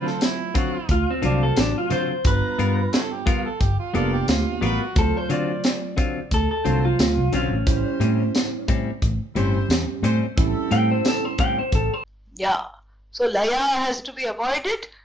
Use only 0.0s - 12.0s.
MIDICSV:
0, 0, Header, 1, 8, 480
1, 0, Start_track
1, 0, Tempo, 676437
1, 1597, Time_signature, 4, 2, 24, 8
1, 8541, End_track
2, 0, Start_track
2, 0, Title_t, "Clean electric guitar"
2, 0, Program_c, 0, 27
2, 648, Note_on_c, 0, 65, 88
2, 768, Note_off_c, 0, 65, 0
2, 784, Note_on_c, 0, 60, 82
2, 882, Note_off_c, 0, 60, 0
2, 888, Note_on_c, 0, 62, 83
2, 1008, Note_off_c, 0, 62, 0
2, 1014, Note_on_c, 0, 69, 72
2, 1117, Note_off_c, 0, 69, 0
2, 1131, Note_on_c, 0, 62, 80
2, 1250, Note_off_c, 0, 62, 0
2, 1262, Note_on_c, 0, 65, 79
2, 1361, Note_off_c, 0, 65, 0
2, 1364, Note_on_c, 0, 72, 72
2, 1594, Note_off_c, 0, 72, 0
2, 1612, Note_on_c, 0, 71, 91
2, 2071, Note_off_c, 0, 71, 0
2, 3537, Note_on_c, 0, 69, 79
2, 3669, Note_off_c, 0, 69, 0
2, 3669, Note_on_c, 0, 72, 80
2, 3775, Note_off_c, 0, 72, 0
2, 3775, Note_on_c, 0, 74, 74
2, 4467, Note_off_c, 0, 74, 0
2, 4499, Note_on_c, 0, 69, 82
2, 4612, Note_off_c, 0, 69, 0
2, 4620, Note_on_c, 0, 69, 77
2, 4848, Note_off_c, 0, 69, 0
2, 4860, Note_on_c, 0, 65, 82
2, 5195, Note_off_c, 0, 65, 0
2, 5215, Note_on_c, 0, 61, 75
2, 6139, Note_off_c, 0, 61, 0
2, 7607, Note_on_c, 0, 79, 94
2, 7729, Note_off_c, 0, 79, 0
2, 7745, Note_on_c, 0, 72, 89
2, 7844, Note_off_c, 0, 72, 0
2, 7861, Note_on_c, 0, 69, 80
2, 7983, Note_off_c, 0, 69, 0
2, 7983, Note_on_c, 0, 72, 84
2, 8083, Note_off_c, 0, 72, 0
2, 8091, Note_on_c, 0, 79, 94
2, 8210, Note_off_c, 0, 79, 0
2, 8222, Note_on_c, 0, 72, 84
2, 8322, Note_off_c, 0, 72, 0
2, 8337, Note_on_c, 0, 69, 82
2, 8469, Note_off_c, 0, 69, 0
2, 8469, Note_on_c, 0, 72, 95
2, 8541, Note_off_c, 0, 72, 0
2, 8541, End_track
3, 0, Start_track
3, 0, Title_t, "Horn section"
3, 0, Program_c, 1, 61
3, 0, Note_on_c, 1, 65, 84
3, 0, Note_on_c, 1, 72, 87
3, 149, Note_off_c, 1, 65, 0
3, 150, Note_off_c, 1, 72, 0
3, 875, Note_on_c, 1, 66, 64
3, 876, Note_on_c, 1, 72, 80
3, 877, Note_on_c, 1, 77, 68
3, 1116, Note_off_c, 1, 66, 0
3, 1116, Note_off_c, 1, 72, 0
3, 1116, Note_off_c, 1, 77, 0
3, 1357, Note_on_c, 1, 65, 65
3, 1359, Note_on_c, 1, 66, 62
3, 1362, Note_on_c, 1, 72, 73
3, 1471, Note_off_c, 1, 65, 0
3, 1473, Note_off_c, 1, 66, 0
3, 1476, Note_off_c, 1, 72, 0
3, 1593, Note_on_c, 1, 65, 68
3, 1593, Note_on_c, 1, 71, 79
3, 1594, Note_on_c, 1, 82, 66
3, 2075, Note_off_c, 1, 65, 0
3, 2076, Note_off_c, 1, 71, 0
3, 2076, Note_off_c, 1, 82, 0
3, 2802, Note_on_c, 1, 65, 77
3, 2804, Note_on_c, 1, 70, 79
3, 2804, Note_on_c, 1, 74, 90
3, 3041, Note_off_c, 1, 65, 0
3, 3041, Note_off_c, 1, 74, 0
3, 3042, Note_off_c, 1, 70, 0
3, 3294, Note_on_c, 1, 65, 76
3, 3297, Note_on_c, 1, 71, 91
3, 3298, Note_on_c, 1, 70, 71
3, 3408, Note_off_c, 1, 65, 0
3, 3410, Note_off_c, 1, 71, 0
3, 3411, Note_off_c, 1, 70, 0
3, 3530, Note_on_c, 1, 65, 67
3, 3534, Note_on_c, 1, 72, 73
3, 4006, Note_off_c, 1, 65, 0
3, 4007, Note_off_c, 1, 72, 0
3, 4712, Note_on_c, 1, 72, 78
3, 4714, Note_on_c, 1, 54, 59
3, 4714, Note_on_c, 1, 65, 67
3, 4957, Note_off_c, 1, 65, 0
3, 4957, Note_off_c, 1, 72, 0
3, 4958, Note_off_c, 1, 54, 0
3, 5202, Note_on_c, 1, 65, 65
3, 5205, Note_on_c, 1, 72, 70
3, 5207, Note_on_c, 1, 66, 57
3, 5315, Note_off_c, 1, 65, 0
3, 5319, Note_off_c, 1, 72, 0
3, 5321, Note_off_c, 1, 66, 0
3, 5444, Note_on_c, 1, 72, 78
3, 5445, Note_on_c, 1, 67, 63
3, 5923, Note_off_c, 1, 67, 0
3, 5923, Note_off_c, 1, 72, 0
3, 6635, Note_on_c, 1, 64, 82
3, 6638, Note_on_c, 1, 67, 79
3, 6640, Note_on_c, 1, 72, 92
3, 6878, Note_off_c, 1, 64, 0
3, 6879, Note_off_c, 1, 67, 0
3, 6880, Note_off_c, 1, 72, 0
3, 7109, Note_on_c, 1, 67, 67
3, 7114, Note_on_c, 1, 61, 72
3, 7115, Note_on_c, 1, 72, 89
3, 7222, Note_off_c, 1, 67, 0
3, 7227, Note_off_c, 1, 61, 0
3, 7228, Note_off_c, 1, 72, 0
3, 7355, Note_on_c, 1, 67, 79
3, 7358, Note_on_c, 1, 69, 87
3, 7837, Note_off_c, 1, 67, 0
3, 7838, Note_off_c, 1, 69, 0
3, 8541, End_track
4, 0, Start_track
4, 0, Title_t, "Harmonica"
4, 0, Program_c, 2, 22
4, 55, Note_on_c, 2, 69, 87
4, 153, Note_off_c, 2, 69, 0
4, 166, Note_on_c, 2, 64, 77
4, 393, Note_off_c, 2, 64, 0
4, 406, Note_on_c, 2, 66, 83
4, 634, Note_off_c, 2, 66, 0
4, 2084, Note_on_c, 2, 64, 70
4, 2084, Note_on_c, 2, 66, 70
4, 2084, Note_on_c, 2, 69, 100
4, 2136, Note_off_c, 2, 66, 0
4, 2147, Note_off_c, 2, 64, 0
4, 2220, Note_on_c, 2, 67, 80
4, 2230, Note_off_c, 2, 69, 0
4, 2317, Note_off_c, 2, 67, 0
4, 2327, Note_on_c, 2, 65, 78
4, 2444, Note_off_c, 2, 65, 0
4, 2450, Note_on_c, 2, 69, 83
4, 2561, Note_on_c, 2, 67, 75
4, 2572, Note_off_c, 2, 69, 0
4, 2681, Note_off_c, 2, 67, 0
4, 2691, Note_on_c, 2, 65, 75
4, 2792, Note_off_c, 2, 65, 0
4, 2799, Note_on_c, 2, 69, 81
4, 2920, Note_off_c, 2, 69, 0
4, 2930, Note_on_c, 2, 67, 82
4, 3032, Note_off_c, 2, 67, 0
4, 3038, Note_on_c, 2, 65, 82
4, 3282, Note_on_c, 2, 66, 91
4, 3292, Note_off_c, 2, 65, 0
4, 3514, Note_off_c, 2, 66, 0
4, 8541, End_track
5, 0, Start_track
5, 0, Title_t, "Tine electric piano"
5, 0, Program_c, 3, 4
5, 0, Note_on_c, 3, 54, 75
5, 0, Note_on_c, 3, 57, 70
5, 0, Note_on_c, 3, 60, 78
5, 0, Note_on_c, 3, 65, 91
5, 364, Note_off_c, 3, 54, 0
5, 367, Note_off_c, 3, 57, 0
5, 368, Note_off_c, 3, 60, 0
5, 370, Note_off_c, 3, 65, 0
5, 873, Note_on_c, 3, 54, 62
5, 877, Note_on_c, 3, 57, 59
5, 877, Note_on_c, 3, 60, 61
5, 879, Note_on_c, 3, 66, 76
5, 1396, Note_off_c, 3, 54, 0
5, 1398, Note_off_c, 3, 57, 0
5, 1398, Note_off_c, 3, 60, 0
5, 1399, Note_off_c, 3, 66, 0
5, 1593, Note_on_c, 3, 55, 69
5, 1594, Note_on_c, 3, 59, 60
5, 1596, Note_on_c, 3, 62, 65
5, 1598, Note_on_c, 3, 65, 77
5, 2289, Note_off_c, 3, 55, 0
5, 2289, Note_off_c, 3, 59, 0
5, 2290, Note_off_c, 3, 62, 0
5, 2291, Note_off_c, 3, 65, 0
5, 2796, Note_on_c, 3, 59, 71
5, 2797, Note_on_c, 3, 58, 75
5, 2800, Note_on_c, 3, 62, 76
5, 2802, Note_on_c, 3, 67, 88
5, 3319, Note_off_c, 3, 58, 0
5, 3319, Note_off_c, 3, 59, 0
5, 3321, Note_off_c, 3, 62, 0
5, 3322, Note_off_c, 3, 67, 0
5, 3514, Note_on_c, 3, 54, 72
5, 3517, Note_on_c, 3, 57, 63
5, 3521, Note_on_c, 3, 60, 60
5, 3521, Note_on_c, 3, 65, 76
5, 4211, Note_off_c, 3, 54, 0
5, 4212, Note_off_c, 3, 57, 0
5, 4214, Note_off_c, 3, 60, 0
5, 4214, Note_off_c, 3, 65, 0
5, 4718, Note_on_c, 3, 54, 67
5, 4720, Note_on_c, 3, 57, 60
5, 4724, Note_on_c, 3, 60, 63
5, 4724, Note_on_c, 3, 65, 71
5, 5241, Note_off_c, 3, 54, 0
5, 5242, Note_off_c, 3, 57, 0
5, 5243, Note_off_c, 3, 65, 0
5, 5244, Note_off_c, 3, 60, 0
5, 5439, Note_on_c, 3, 55, 68
5, 5442, Note_on_c, 3, 72, 63
5, 5446, Note_on_c, 3, 61, 64
5, 5447, Note_on_c, 3, 64, 78
5, 6133, Note_off_c, 3, 55, 0
5, 6134, Note_off_c, 3, 72, 0
5, 6136, Note_off_c, 3, 61, 0
5, 6137, Note_off_c, 3, 64, 0
5, 6642, Note_on_c, 3, 55, 77
5, 6644, Note_on_c, 3, 60, 73
5, 6647, Note_on_c, 3, 61, 70
5, 6648, Note_on_c, 3, 67, 87
5, 7162, Note_off_c, 3, 55, 0
5, 7163, Note_off_c, 3, 60, 0
5, 7164, Note_off_c, 3, 61, 0
5, 7165, Note_off_c, 3, 67, 0
5, 7359, Note_on_c, 3, 55, 83
5, 7363, Note_on_c, 3, 60, 73
5, 7363, Note_on_c, 3, 61, 76
5, 7365, Note_on_c, 3, 64, 94
5, 8051, Note_off_c, 3, 55, 0
5, 8053, Note_off_c, 3, 60, 0
5, 8053, Note_off_c, 3, 61, 0
5, 8054, Note_off_c, 3, 64, 0
5, 8541, End_track
6, 0, Start_track
6, 0, Title_t, "Clean electric guitar"
6, 0, Program_c, 4, 27
6, 386, Note_on_c, 4, 50, 72
6, 389, Note_on_c, 4, 54, 89
6, 392, Note_on_c, 4, 60, 92
6, 394, Note_on_c, 4, 65, 82
6, 542, Note_off_c, 4, 50, 0
6, 544, Note_off_c, 4, 54, 0
6, 545, Note_off_c, 4, 60, 0
6, 546, Note_off_c, 4, 65, 0
6, 866, Note_on_c, 4, 50, 75
6, 869, Note_on_c, 4, 54, 65
6, 872, Note_on_c, 4, 60, 80
6, 876, Note_on_c, 4, 65, 81
6, 1023, Note_off_c, 4, 50, 0
6, 1024, Note_off_c, 4, 54, 0
6, 1026, Note_off_c, 4, 60, 0
6, 1028, Note_off_c, 4, 65, 0
6, 1350, Note_on_c, 4, 50, 70
6, 1352, Note_on_c, 4, 54, 78
6, 1356, Note_on_c, 4, 60, 84
6, 1359, Note_on_c, 4, 65, 84
6, 1505, Note_off_c, 4, 50, 0
6, 1506, Note_off_c, 4, 54, 0
6, 1508, Note_off_c, 4, 60, 0
6, 1510, Note_off_c, 4, 65, 0
6, 1835, Note_on_c, 4, 55, 78
6, 1837, Note_on_c, 4, 59, 74
6, 1841, Note_on_c, 4, 65, 81
6, 1843, Note_on_c, 4, 70, 78
6, 1988, Note_off_c, 4, 55, 0
6, 1989, Note_off_c, 4, 59, 0
6, 1991, Note_off_c, 4, 65, 0
6, 1992, Note_off_c, 4, 70, 0
6, 2313, Note_on_c, 4, 55, 77
6, 2317, Note_on_c, 4, 59, 84
6, 2318, Note_on_c, 4, 65, 90
6, 2323, Note_on_c, 4, 70, 89
6, 2467, Note_off_c, 4, 55, 0
6, 2469, Note_off_c, 4, 59, 0
6, 2470, Note_off_c, 4, 65, 0
6, 2473, Note_off_c, 4, 70, 0
6, 2793, Note_on_c, 4, 55, 81
6, 2797, Note_on_c, 4, 59, 80
6, 2802, Note_on_c, 4, 65, 84
6, 2806, Note_on_c, 4, 70, 86
6, 2948, Note_off_c, 4, 55, 0
6, 2950, Note_off_c, 4, 59, 0
6, 2952, Note_off_c, 4, 65, 0
6, 2954, Note_off_c, 4, 70, 0
6, 3273, Note_on_c, 4, 55, 78
6, 3277, Note_on_c, 4, 59, 81
6, 3282, Note_on_c, 4, 65, 87
6, 3285, Note_on_c, 4, 70, 98
6, 3428, Note_off_c, 4, 55, 0
6, 3430, Note_off_c, 4, 59, 0
6, 3433, Note_off_c, 4, 65, 0
6, 3434, Note_off_c, 4, 70, 0
6, 3756, Note_on_c, 4, 50, 73
6, 3760, Note_on_c, 4, 54, 68
6, 3765, Note_on_c, 4, 60, 80
6, 3767, Note_on_c, 4, 65, 77
6, 3910, Note_off_c, 4, 50, 0
6, 3912, Note_off_c, 4, 54, 0
6, 3914, Note_off_c, 4, 60, 0
6, 3915, Note_off_c, 4, 65, 0
6, 4234, Note_on_c, 4, 50, 61
6, 4239, Note_on_c, 4, 54, 72
6, 4242, Note_on_c, 4, 60, 81
6, 4245, Note_on_c, 4, 65, 81
6, 4389, Note_off_c, 4, 50, 0
6, 4392, Note_off_c, 4, 54, 0
6, 4393, Note_off_c, 4, 60, 0
6, 4395, Note_off_c, 4, 65, 0
6, 4718, Note_on_c, 4, 50, 71
6, 4720, Note_on_c, 4, 54, 74
6, 4724, Note_on_c, 4, 60, 81
6, 4726, Note_on_c, 4, 65, 73
6, 4871, Note_off_c, 4, 50, 0
6, 4872, Note_off_c, 4, 54, 0
6, 4874, Note_off_c, 4, 60, 0
6, 4875, Note_off_c, 4, 65, 0
6, 5198, Note_on_c, 4, 50, 71
6, 5202, Note_on_c, 4, 54, 72
6, 5205, Note_on_c, 4, 60, 75
6, 5208, Note_on_c, 4, 65, 81
6, 5351, Note_off_c, 4, 50, 0
6, 5353, Note_off_c, 4, 54, 0
6, 5355, Note_off_c, 4, 60, 0
6, 5356, Note_off_c, 4, 65, 0
6, 5678, Note_on_c, 4, 45, 75
6, 5680, Note_on_c, 4, 55, 68
6, 5685, Note_on_c, 4, 60, 74
6, 5686, Note_on_c, 4, 61, 81
6, 5831, Note_off_c, 4, 45, 0
6, 5832, Note_off_c, 4, 55, 0
6, 5835, Note_off_c, 4, 60, 0
6, 5835, Note_off_c, 4, 61, 0
6, 6161, Note_on_c, 4, 45, 83
6, 6162, Note_on_c, 4, 55, 86
6, 6168, Note_on_c, 4, 60, 83
6, 6169, Note_on_c, 4, 61, 82
6, 6312, Note_off_c, 4, 45, 0
6, 6313, Note_off_c, 4, 55, 0
6, 6316, Note_off_c, 4, 60, 0
6, 6317, Note_off_c, 4, 61, 0
6, 6638, Note_on_c, 4, 45, 73
6, 6644, Note_on_c, 4, 55, 89
6, 6646, Note_on_c, 4, 60, 85
6, 6648, Note_on_c, 4, 61, 92
6, 6791, Note_off_c, 4, 45, 0
6, 6794, Note_off_c, 4, 55, 0
6, 6795, Note_off_c, 4, 60, 0
6, 6796, Note_off_c, 4, 61, 0
6, 7118, Note_on_c, 4, 45, 81
6, 7122, Note_on_c, 4, 55, 91
6, 7126, Note_on_c, 4, 60, 88
6, 7127, Note_on_c, 4, 61, 92
6, 7270, Note_off_c, 4, 45, 0
6, 7272, Note_off_c, 4, 55, 0
6, 7275, Note_off_c, 4, 60, 0
6, 7275, Note_off_c, 4, 61, 0
6, 7598, Note_on_c, 4, 45, 68
6, 7604, Note_on_c, 4, 55, 77
6, 7607, Note_on_c, 4, 60, 79
6, 7609, Note_on_c, 4, 61, 78
6, 7750, Note_off_c, 4, 45, 0
6, 7753, Note_off_c, 4, 55, 0
6, 7755, Note_off_c, 4, 60, 0
6, 7756, Note_off_c, 4, 61, 0
6, 8079, Note_on_c, 4, 45, 62
6, 8083, Note_on_c, 4, 55, 76
6, 8086, Note_on_c, 4, 60, 79
6, 8092, Note_on_c, 4, 61, 79
6, 8230, Note_off_c, 4, 45, 0
6, 8232, Note_off_c, 4, 55, 0
6, 8234, Note_off_c, 4, 60, 0
6, 8237, Note_off_c, 4, 61, 0
6, 8541, End_track
7, 0, Start_track
7, 0, Title_t, "Fingered electric bass"
7, 0, Program_c, 5, 33
7, 0, Note_on_c, 5, 50, 77
7, 107, Note_off_c, 5, 50, 0
7, 631, Note_on_c, 5, 38, 95
7, 737, Note_off_c, 5, 38, 0
7, 876, Note_on_c, 5, 36, 80
7, 1069, Note_off_c, 5, 36, 0
7, 1116, Note_on_c, 5, 33, 84
7, 1220, Note_off_c, 5, 33, 0
7, 1355, Note_on_c, 5, 50, 94
7, 1460, Note_off_c, 5, 50, 0
7, 1596, Note_on_c, 5, 31, 103
7, 1701, Note_off_c, 5, 31, 0
7, 1835, Note_on_c, 5, 43, 82
7, 2029, Note_off_c, 5, 43, 0
7, 2559, Note_on_c, 5, 31, 90
7, 2663, Note_off_c, 5, 31, 0
7, 2800, Note_on_c, 5, 29, 79
7, 2993, Note_off_c, 5, 29, 0
7, 3038, Note_on_c, 5, 38, 89
7, 3143, Note_off_c, 5, 38, 0
7, 3278, Note_on_c, 5, 33, 95
7, 3383, Note_off_c, 5, 33, 0
7, 3520, Note_on_c, 5, 38, 98
7, 3625, Note_off_c, 5, 38, 0
7, 3758, Note_on_c, 5, 50, 82
7, 3952, Note_off_c, 5, 50, 0
7, 4478, Note_on_c, 5, 38, 94
7, 4584, Note_off_c, 5, 38, 0
7, 4724, Note_on_c, 5, 36, 79
7, 4916, Note_off_c, 5, 36, 0
7, 4963, Note_on_c, 5, 38, 79
7, 5079, Note_off_c, 5, 38, 0
7, 5090, Note_on_c, 5, 36, 81
7, 5189, Note_off_c, 5, 36, 0
7, 5199, Note_on_c, 5, 35, 78
7, 5317, Note_off_c, 5, 35, 0
7, 5331, Note_on_c, 5, 33, 78
7, 5430, Note_off_c, 5, 33, 0
7, 5439, Note_on_c, 5, 33, 99
7, 5544, Note_off_c, 5, 33, 0
7, 5676, Note_on_c, 5, 45, 82
7, 5871, Note_off_c, 5, 45, 0
7, 6404, Note_on_c, 5, 33, 88
7, 6507, Note_off_c, 5, 33, 0
7, 6637, Note_on_c, 5, 31, 75
7, 6831, Note_off_c, 5, 31, 0
7, 6876, Note_on_c, 5, 40, 87
7, 6982, Note_off_c, 5, 40, 0
7, 7113, Note_on_c, 5, 45, 93
7, 7220, Note_off_c, 5, 45, 0
7, 7362, Note_on_c, 5, 33, 100
7, 7465, Note_off_c, 5, 33, 0
7, 7600, Note_on_c, 5, 45, 82
7, 7792, Note_off_c, 5, 45, 0
7, 8320, Note_on_c, 5, 33, 98
7, 8423, Note_off_c, 5, 33, 0
7, 8541, End_track
8, 0, Start_track
8, 0, Title_t, "Drums"
8, 49, Note_on_c, 9, 38, 32
8, 120, Note_off_c, 9, 38, 0
8, 149, Note_on_c, 9, 42, 80
8, 149, Note_on_c, 9, 54, 96
8, 156, Note_on_c, 9, 38, 97
8, 220, Note_off_c, 9, 42, 0
8, 220, Note_off_c, 9, 54, 0
8, 227, Note_off_c, 9, 38, 0
8, 389, Note_on_c, 9, 42, 64
8, 391, Note_on_c, 9, 36, 83
8, 460, Note_off_c, 9, 42, 0
8, 462, Note_off_c, 9, 36, 0
8, 630, Note_on_c, 9, 42, 80
8, 632, Note_on_c, 9, 36, 81
8, 701, Note_off_c, 9, 42, 0
8, 703, Note_off_c, 9, 36, 0
8, 870, Note_on_c, 9, 42, 57
8, 941, Note_off_c, 9, 42, 0
8, 1110, Note_on_c, 9, 42, 87
8, 1110, Note_on_c, 9, 54, 110
8, 1118, Note_on_c, 9, 38, 109
8, 1181, Note_off_c, 9, 42, 0
8, 1181, Note_off_c, 9, 54, 0
8, 1189, Note_off_c, 9, 38, 0
8, 1352, Note_on_c, 9, 42, 62
8, 1423, Note_off_c, 9, 42, 0
8, 1593, Note_on_c, 9, 42, 88
8, 1596, Note_on_c, 9, 36, 108
8, 1664, Note_off_c, 9, 42, 0
8, 1666, Note_off_c, 9, 36, 0
8, 1839, Note_on_c, 9, 42, 64
8, 1910, Note_off_c, 9, 42, 0
8, 2079, Note_on_c, 9, 42, 75
8, 2079, Note_on_c, 9, 54, 95
8, 2086, Note_on_c, 9, 38, 100
8, 2150, Note_off_c, 9, 42, 0
8, 2150, Note_off_c, 9, 54, 0
8, 2157, Note_off_c, 9, 38, 0
8, 2319, Note_on_c, 9, 36, 92
8, 2320, Note_on_c, 9, 42, 60
8, 2390, Note_off_c, 9, 36, 0
8, 2391, Note_off_c, 9, 42, 0
8, 2558, Note_on_c, 9, 42, 73
8, 2559, Note_on_c, 9, 36, 80
8, 2629, Note_off_c, 9, 42, 0
8, 2630, Note_off_c, 9, 36, 0
8, 2801, Note_on_c, 9, 42, 53
8, 2871, Note_off_c, 9, 42, 0
8, 3037, Note_on_c, 9, 42, 82
8, 3037, Note_on_c, 9, 54, 101
8, 3044, Note_on_c, 9, 38, 112
8, 3108, Note_off_c, 9, 42, 0
8, 3108, Note_off_c, 9, 54, 0
8, 3115, Note_off_c, 9, 38, 0
8, 3281, Note_on_c, 9, 42, 57
8, 3352, Note_off_c, 9, 42, 0
8, 3518, Note_on_c, 9, 42, 75
8, 3521, Note_on_c, 9, 36, 105
8, 3589, Note_off_c, 9, 42, 0
8, 3592, Note_off_c, 9, 36, 0
8, 3760, Note_on_c, 9, 42, 57
8, 3831, Note_off_c, 9, 42, 0
8, 4000, Note_on_c, 9, 42, 73
8, 4000, Note_on_c, 9, 54, 101
8, 4007, Note_on_c, 9, 38, 104
8, 4071, Note_off_c, 9, 42, 0
8, 4071, Note_off_c, 9, 54, 0
8, 4078, Note_off_c, 9, 38, 0
8, 4241, Note_on_c, 9, 36, 81
8, 4243, Note_on_c, 9, 42, 63
8, 4312, Note_off_c, 9, 36, 0
8, 4314, Note_off_c, 9, 42, 0
8, 4480, Note_on_c, 9, 36, 75
8, 4480, Note_on_c, 9, 42, 77
8, 4551, Note_off_c, 9, 36, 0
8, 4551, Note_off_c, 9, 42, 0
8, 4722, Note_on_c, 9, 42, 57
8, 4793, Note_off_c, 9, 42, 0
8, 4961, Note_on_c, 9, 42, 82
8, 4961, Note_on_c, 9, 54, 106
8, 4968, Note_on_c, 9, 38, 111
8, 5032, Note_off_c, 9, 42, 0
8, 5032, Note_off_c, 9, 54, 0
8, 5039, Note_off_c, 9, 38, 0
8, 5199, Note_on_c, 9, 42, 64
8, 5270, Note_off_c, 9, 42, 0
8, 5441, Note_on_c, 9, 36, 104
8, 5441, Note_on_c, 9, 42, 83
8, 5512, Note_off_c, 9, 36, 0
8, 5512, Note_off_c, 9, 42, 0
8, 5683, Note_on_c, 9, 42, 59
8, 5754, Note_off_c, 9, 42, 0
8, 5923, Note_on_c, 9, 42, 80
8, 5923, Note_on_c, 9, 54, 104
8, 5930, Note_on_c, 9, 38, 96
8, 5994, Note_off_c, 9, 42, 0
8, 5994, Note_off_c, 9, 54, 0
8, 6001, Note_off_c, 9, 38, 0
8, 6162, Note_on_c, 9, 36, 81
8, 6162, Note_on_c, 9, 42, 68
8, 6233, Note_off_c, 9, 36, 0
8, 6233, Note_off_c, 9, 42, 0
8, 6401, Note_on_c, 9, 42, 73
8, 6402, Note_on_c, 9, 36, 74
8, 6472, Note_off_c, 9, 42, 0
8, 6473, Note_off_c, 9, 36, 0
8, 6642, Note_on_c, 9, 42, 54
8, 6713, Note_off_c, 9, 42, 0
8, 6884, Note_on_c, 9, 42, 82
8, 6884, Note_on_c, 9, 54, 112
8, 6891, Note_on_c, 9, 38, 105
8, 6955, Note_off_c, 9, 42, 0
8, 6955, Note_off_c, 9, 54, 0
8, 6962, Note_off_c, 9, 38, 0
8, 7124, Note_on_c, 9, 42, 59
8, 7195, Note_off_c, 9, 42, 0
8, 7362, Note_on_c, 9, 42, 77
8, 7363, Note_on_c, 9, 36, 107
8, 7433, Note_off_c, 9, 36, 0
8, 7433, Note_off_c, 9, 42, 0
8, 7602, Note_on_c, 9, 42, 60
8, 7673, Note_off_c, 9, 42, 0
8, 7839, Note_on_c, 9, 42, 73
8, 7839, Note_on_c, 9, 54, 96
8, 7846, Note_on_c, 9, 38, 102
8, 7910, Note_off_c, 9, 42, 0
8, 7910, Note_off_c, 9, 54, 0
8, 7917, Note_off_c, 9, 38, 0
8, 8077, Note_on_c, 9, 42, 57
8, 8080, Note_on_c, 9, 36, 87
8, 8148, Note_off_c, 9, 42, 0
8, 8151, Note_off_c, 9, 36, 0
8, 8318, Note_on_c, 9, 42, 71
8, 8320, Note_on_c, 9, 36, 80
8, 8389, Note_off_c, 9, 42, 0
8, 8391, Note_off_c, 9, 36, 0
8, 8541, End_track
0, 0, End_of_file